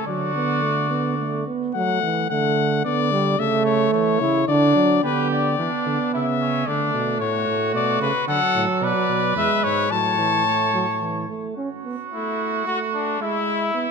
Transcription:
0.07 bass trombone D3, trombone F#3, trumpet F#4 D5
0.35 trombone B3
0.62 trombone A3
0.90 trombone B3
1.19 trombone A3
1.47 trombone B3
1.74 bass trombone F#3, trombone A3, trumpet F#5
2.03 bass trombone E3
2.30 bass trombone D3, trombone A3, trumpet F#5
2.85 bass trombone D3, trombone B3, trumpet D5
3.12 trombone G3
3.39 bass trombone C#3, trombone A3, trumpet E5
3.65 trumpet C#5
3.93 bass trombone E3, trumpet C#5
4.20 bass trombone C#3, trombone E4
4.48 bass trombone D3, trombone D4, trumpet D5
4.75 bass trombone F#3
5.03 bass trombone D3, trombone B3, trumpet G4 B4
5.31 trumpet D5
5.59 bass trombone E3, trombone B3, trumpet D4
5.86 bass trombone D3
6.13 bass trombone C#3, trumpet E4 E5
6.41 trumpet C#4
6.67 bass trombone D3, trombone A3, trumpet D4 D5
6.94 bass trombone B2
7.20 bass trombone A2, trumpet F#4 C#5
7.47 bass trombone A2
7.74 bass trombone B2, trumpet D5
8.01 bass trombone C#3, trumpet B4
8.27 bass trombone D3, trombone F#3, trumpet A4 F#5
8.55 bass trombone A2
8.81 bass trombone B2, trumpet B4 D5
9.09 bass trombone B2
9.36 bass trombone E2, trombone G#3, trumpet E5
9.64 bass trombone G#2, trumpet C#5
9.91 bass trombone A2, trombone F#3, trumpet C#5 A5
10.18 trombone E3
10.46 trombone A3
10.74 trombone F#3
11.01 trombone E3
11.29 trombone A3
11.56 trombone C#4, trumpet F#4
11.84 trombone B3
12.11 trombone A3, trumpet E4
12.66 trombone A3, trumpet F#4
12.94 trumpet D4
13.20 trombone G#3, trumpet E4
13.74 trombone B3

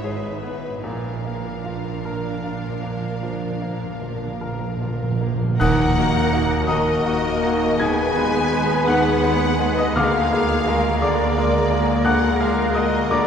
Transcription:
Already playing: double bass section G#1, cello section G#2, grand piano G#2 B3 G#4 B4, viola section D#4, violin section E5
0.04 grand piano G#4, violin section B4
0.42 grand piano B3, violin section B4
0.83 double bass section A#1, cello section A#2, grand piano A#2, timpani A#2, viola section D4, violin section A#4 F5
1.01 timpani A#2
1.09 timpani A#2
1.19 timpani A#2
1.25 timpani A#2, grand piano A#3
1.44 timpani A#2
1.53 timpani A#2
1.64 grand piano F4
1.77 timpani A#2
1.87 timpani A#2
2.05 grand piano A#4
2.11 timpani A#2
2.19 timpani A#2
2.27 timpani A#2
2.35 timpani A#2
2.44 timpani A#2, grand piano F4
2.53 timpani A#2
2.60 timpani A#2
2.69 timpani A#2
2.77 timpani A#2
2.83 timpani A#2, grand piano A#3
2.95 timpani A#2
3.01 timpani A#2
3.10 timpani A#2
3.19 timpani A#2
3.23 timpani A#2, grand piano F3
3.35 timpani A#2
3.44 timpani A#2
3.51 timpani A#2
3.60 timpani A#2, grand piano A#3
3.68 timpani A#2
3.77 timpani A#2
3.85 timpani A#2
3.93 timpani A#2
4.02 timpani A#2, grand piano F4
4.09 timpani A#2
4.18 timpani A#2
4.27 timpani A#2
4.35 timpani A#2
4.41 timpani A#2, grand piano A#4
4.52 timpani A#2
4.59 timpani A#2
4.68 timpani A#2
4.77 timpani A#2
4.81 timpani A#2, grand piano F4
4.94 timpani A#2
5.02 timpani A#2
5.10 timpani A#2
5.18 timpani A#2, grand piano A#3
5.27 timpani A#2
5.34 timpani A#2
5.42 timpani A#2
5.49 timpani A#2
5.58 double bass section D#2, grand piano D#2 D#3 F#5 D#6 F#6, timpani D#3, french horn section A#3 A#4, viola section A#3 A#4, cello section A#4, violin section F#5, concert bass drum, crash
5.98 grand piano A#3 D#4 F#4
6.33 grand piano A#3 D#4 F#4
6.66 grand piano D#2 D#3 D#5 A#5 D#6, french horn section A#3 A#4, viola section A#3 A#4, cello section F#4, violin section D#5
7.05 grand piano A#3 D#4 F#4
7.43 grand piano A#3 D#4 F#4
7.79 double bass section D#2, grand piano D#2 D#3 G#5 D#6 G#6, timpani D#3, french horn section B3 G#4, viola section B3 G#4, cello section B4, violin section G#5
8.17 grand piano G#3 D#4 B4
8.53 grand piano G#3 D#4 B4
8.88 grand piano D#2 D#3 F#5 F#6, violin section F#5
9.23 grand piano G#3 D#4 B4
9.59 grand piano G#3 D#4 B4
9.78 violin section D#5, grand piano D#5 D#6
9.95 double bass section D2, grand piano D2 D3 F5 D6 F6, viola section A#3 G#4, french horn section A#3 G#4, cello section A#4, violin section F5
10.32 grand piano G#3 F4 A#4, cello section G#4
10.67 grand piano G#3 F4 A#4, cello section A#4
11.01 grand piano D2 D3 D5 A#5 D6, viola section A#3 G#4, french horn section A#3 G#4, violin section D5
11.37 grand piano G#3 F4 A#4
11.71 grand piano G#3 F4 A#4
12.05 grand piano D2 D3 F#5 D6 F#6, violin section F#5
12.40 grand piano G#3 F4 A#4 F5 F6, violin section F5
12.74 grand piano G#3 F4 A#4 D#5 D#6, violin section D#5
13.09 grand piano D2 D3 D5 A#5 D6, viola section A#3 G#4, french horn section A#3 G#4, violin section D5

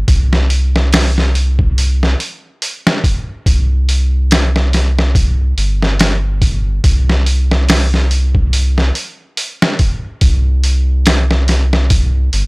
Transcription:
0.08 sub bass C2, kick, open hi-hat
0.33 snare
0.50 open hi-hat
0.76 snare
0.93 snare, open hi-hat
1.18 snare
1.35 open hi-hat
1.59 kick
1.78 open hi-hat
2.03 snare
2.20 open hi-hat
2.62 open hi-hat
2.87 snare
3.04 kick, open hi-hat
3.46 sub bass C2, kick, open hi-hat
3.89 open hi-hat
4.31 snare, open hi-hat
4.56 snare
4.73 snare, open hi-hat
4.99 snare
5.15 kick, open hi-hat
5.57 sub bass G1, open hi-hat
5.83 snare
5.99 snare, open hi-hat
6.42 kick, open hi-hat
6.84 sub bass C2, kick, open hi-hat
7.10 snare
7.26 open hi-hat
7.51 snare
7.69 snare, open hi-hat
7.94 snare
8.11 open hi-hat
8.35 kick
8.53 open hi-hat
8.78 snare
8.95 open hi-hat
9.37 open hi-hat
9.62 snare
9.79 kick, open hi-hat
10.21 sub bass C2, kick, open hi-hat
10.64 open hi-hat
11.06 snare, open hi-hat
11.31 snare
11.48 snare, open hi-hat
11.73 snare
11.90 kick, open hi-hat
12.33 sub bass G1, open hi-hat

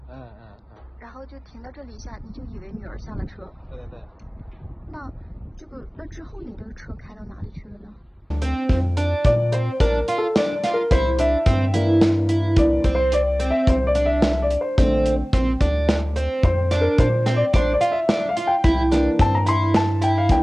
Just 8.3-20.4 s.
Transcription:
Already playing: analog synth bass D2
8.42 twelve-string acoustic guitar C4, closed hi-hat
8.69 analog synth bass F2, kick, snare, closed hi-hat
8.97 twelve-string acoustic guitar D4, closed hi-hat
9.25 analog synth bass A#2, grand piano D5, kick, closed hi-hat
9.52 twelve-string acoustic guitar C4, grand piano C5, closed hi-hat
9.80 analog synth bass A#1, twelve-string acoustic guitar D4, grand piano A#4, kick, closed hi-hat
10.08 twelve-string acoustic guitar F4, closed hi-hat
10.18 grand piano A4
10.36 twelve-string acoustic guitar D4, grand piano D5, snare, closed hi-hat
10.64 twelve-string acoustic guitar F4, snare, closed hi-hat
10.74 grand piano A#4
10.91 analog synth bass C2, twelve-string acoustic guitar E4, grand piano C5, kick, closed hi-hat
11.19 twelve-string acoustic guitar D4, grand piano E5, closed hi-hat
11.46 analog synth bass G2, twelve-string acoustic guitar C4, kick, closed hi-hat
11.74 grand piano E3 A#3 D4, twelve-string acoustic guitar E4, closed hi-hat
12.01 snare, closed hi-hat
12.29 twelve-string acoustic guitar E4, closed hi-hat
12.56 analog synth bass C2, grand piano E3 A#3 D4 D5, kick, closed hi-hat
12.84 analog synth bass C2, twelve-string acoustic guitar C4, kick, closed hi-hat
12.95 grand piano C5
13.12 grand piano D5, closed hi-hat
13.40 twelve-string acoustic guitar C4, closed hi-hat
13.51 grand piano E5
13.67 analog synth bass C2, grand piano C5, kick, closed hi-hat
13.87 grand piano D5
13.95 twelve-string acoustic guitar D4, closed hi-hat
14.06 grand piano E5
14.22 snare, closed hi-hat
14.42 grand piano D5
14.50 closed hi-hat
14.61 grand piano C5
14.77 analog synth bass A#1, grand piano D3 A3 C4, twelve-string acoustic guitar C4, kick, closed hi-hat
15.06 closed hi-hat
15.33 analog synth bass A#1, twelve-string acoustic guitar C4, kick, closed hi-hat
15.60 analog synth bass D2, twelve-string acoustic guitar D4, kick, closed hi-hat
15.89 snare, closed hi-hat
16.16 twelve-string acoustic guitar C4, closed hi-hat
16.43 analog synth bass F2, grand piano C5, kick, closed hi-hat
16.71 twelve-string acoustic guitar D4, snare, closed hi-hat
16.81 grand piano A#4
16.98 analog synth bass A#2, grand piano C5, kick, closed hi-hat
17.26 twelve-string acoustic guitar C4, snare, closed hi-hat
17.36 grand piano D5
17.53 analog synth bass A#1, twelve-string acoustic guitar D4, grand piano C5, kick, closed hi-hat
17.73 grand piano D5
17.81 twelve-string acoustic guitar F4, closed hi-hat
17.92 grand piano E5
18.09 twelve-string acoustic guitar D4, snare, closed hi-hat
18.29 grand piano F5
18.37 twelve-string acoustic guitar F4, closed hi-hat
18.47 grand piano G5
18.64 analog synth bass C2, twelve-string acoustic guitar E4, kick, closed hi-hat
18.92 grand piano E3 A#3 D4, twelve-string acoustic guitar D4, snare, closed hi-hat
19.19 analog synth bass G2, twelve-string acoustic guitar C4, grand piano A5, kick, closed hi-hat
19.35 grand piano A#5
19.46 twelve-string acoustic guitar E4, grand piano C6, closed hi-hat
19.75 grand piano A5, snare, closed hi-hat
20.01 twelve-string acoustic guitar E4, grand piano G5, closed hi-hat
20.18 grand piano F5
20.29 analog synth bass C2, grand piano E3 A#3 D4 G5, kick, closed hi-hat

